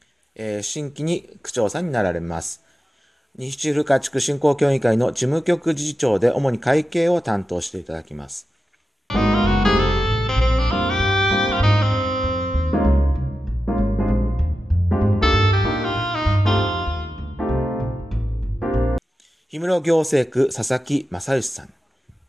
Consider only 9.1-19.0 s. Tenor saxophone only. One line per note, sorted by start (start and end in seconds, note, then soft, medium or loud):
9.16 9.36 D#4 medium
9.34 9.49 F4 loud
9.47 9.64 F#4 medium
9.65 9.81 G#4 loud
9.79 10.27 A4 loud
10.29 10.38 C4 loud
10.41 10.60 C4 medium
10.59 10.73 D4 medium
10.71 10.91 F4 loud
10.90 11.54 G4 loud
11.52 11.62 F4 medium
11.63 11.84 D#4 loud
11.82 12.74 C4 medium
15.23 15.51 A4 loud
15.53 15.86 G4 loud
15.84 16.16 F4 loud
16.15 16.37 D#4 loud
16.46 17.04 F4 medium